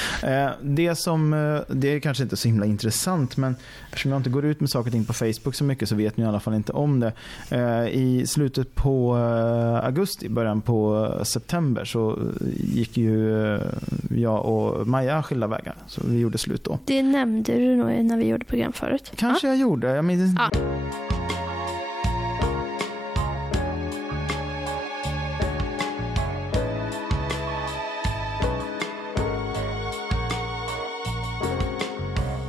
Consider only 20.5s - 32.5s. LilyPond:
<<
  \new Staff \with { instrumentName = "Violin section" } { \time 4/4 \key des \major \tempo 4 = 80 <f' des'' bes''>1 | <d' cis'' gis''>1 | <e' dis'' a''>2.~ <e' dis'' a''>8 <bes' ges'' des'''>8~ | <bes' ges'' des'''>1 | }
  \new Staff \with { instrumentName = "Clean electric guitar" } { \time 4/4 \key des \major <bes f' aes' des''>16 r8 <bes f' aes' des''>16 r16 <bes f' aes' des''>16 r4 <bes f' aes' des''>16 r8. <bes f' aes' ees''>16 r16 | <d' fis' gis' cis''>16 r8 <d' fis' gis' cis''>16 r8 <d' fis' gis' cis''>16 r8. <d' fis' gis' cis''>16 r8. <d' fis' gis' cis''>16 r16 | <b dis' gis' cis''>16 r8 <b dis' gis' cis''>16 r16 <b dis' gis' cis''>16 r4 <b dis' gis' cis''>16 r8. <bes ees' ges' ees''>16 r16 | <bes ees' ges' des''>16 r8 <bes ees' ges' des''>16 r8 <bes ees' ges' des''>16 r8. <bes ees' ges' des''>16 r8. <bes ees' ges' des''>16 r16 | }
  \new Staff \with { instrumentName = "Grand piano" } { \time 4/4 \key des \major << { r1 | r2. gis''8 e''8 | r1 | r1 | } \\ { <aes des' f' bes'>4. r4 <aes des' f' bes'>4 r8 | <gis d' fis' cis''>4. r4 <gis d' fis' cis''>4 r8 | <gis cis' dis' b'>4. r4 <gis cis' dis' b'>4 <aes des' ges' a' bes'>8~ | <aes des' ges' a' bes'>4 r4. <aes c' des' ges' bes'>4 r8 | } >> }
  \new Staff \with { instrumentName = "Fingered electric bass" } { \clef bass \time 4/4 \key des \major des,8 r16 f,4 r16 bes,,8 des,16 r8. des,8 | e,8 r16 d,4 r16 d,8 d,16 r8 bes,,16 fis,,8 | a,,8 r16 cis,4 r16 gis,,8 b,,16 r8. aes,,8 | aes,,8 r16 bes,,4 r16 bes,,8 f,,16 r8 ges,,16 c,8 | }
  \new DrumStaff \with { instrumentName = "Drums" } \drummode { \time 4/4 <hh bd>8 hh16 <bd ss>16 <hh ss>8 hh8 <hh bd>8 <hh bd>8 <hh ss>8 <hh bd>8 | <hh bd>8 hh8 <hh ss>8 hh8 hh8 <hh bd>16 bd16 <hh ss>8 <hh bd>8 | <hh bd>8 hh16 <bd ss>16 <hh ss>8 hh8 <hh bd>8 <hh bd>16 hh16 <hh ss>8 <hh bd>8 | hh8 hh16 bd16 <hh ss>8 hh8 hh16 hh16 hh16 <hh bd>16 <hh ss>8 <hho bd>8 | }
>>